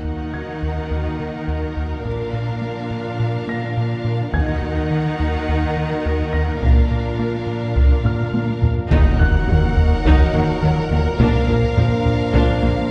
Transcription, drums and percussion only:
4.33 taiko medium
6.62 taiko medium
7.76 taiko medium
8.05 taiko low-mid medium
8.34 taiko high medium
8.62 taiko low medium
8.91 taiko loud
9.19 taiko low soft
9.49 taiko low medium
9.77 taiko low medium
10.05 taiko medium
10.34 taiko low medium
11.20 taiko loud
11.48 taiko low soft
11.77 taiko low medium
12.06 taiko low soft
12.34 taiko medium
12.63 taiko low soft

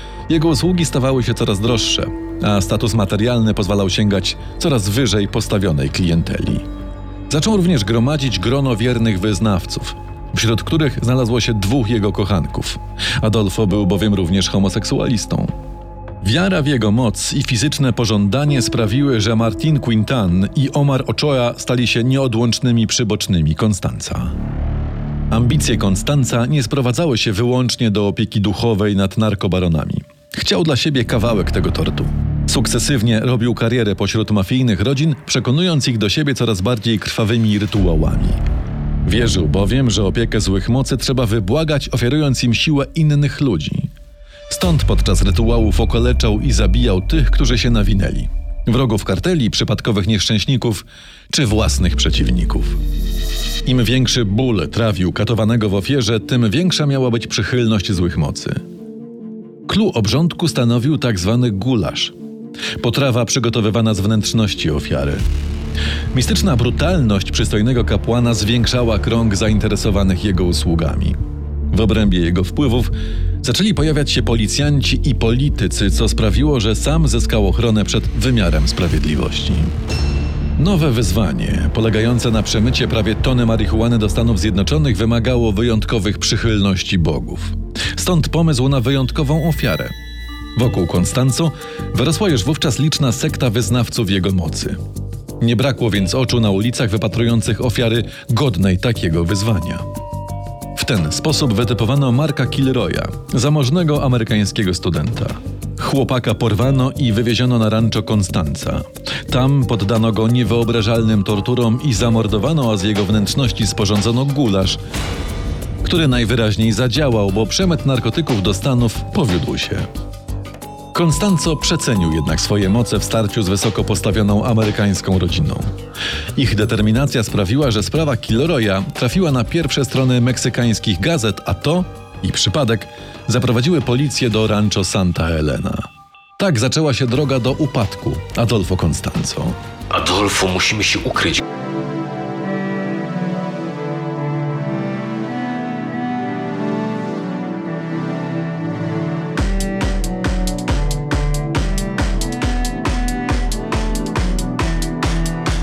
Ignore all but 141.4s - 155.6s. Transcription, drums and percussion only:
149.39 kick medium
149.39 snare soft
149.60 closed hi-hat medium
149.82 kick medium
149.82 snare soft
150.04 closed hi-hat medium
150.25 kick medium
150.25 snare soft
150.47 closed hi-hat medium
150.58 closed hi-hat soft
150.69 kick medium
150.69 snare soft
150.91 closed hi-hat medium
151.12 kick loud
151.12 snare medium
151.34 closed hi-hat medium
151.56 kick loud
151.56 snare medium
151.78 closed hi-hat medium
151.99 kick medium
151.99 snare medium
152.21 closed hi-hat medium
152.32 closed hi-hat soft
152.43 kick loud
152.43 snare medium
152.65 closed hi-hat medium
152.86 kick medium
152.86 snare medium
153.08 closed hi-hat medium
153.30 kick loud
153.30 snare medium
153.52 closed hi-hat medium
153.73 kick medium
153.73 snare medium
153.95 closed hi-hat medium
154.06 closed hi-hat soft
154.17 kick loud
154.17 snare medium
154.39 closed hi-hat medium
154.60 kick medium
154.60 snare medium
154.82 closed hi-hat medium
155.04 kick medium
155.04 snare medium
155.26 closed hi-hat medium
155.47 kick loud
155.47 snare medium

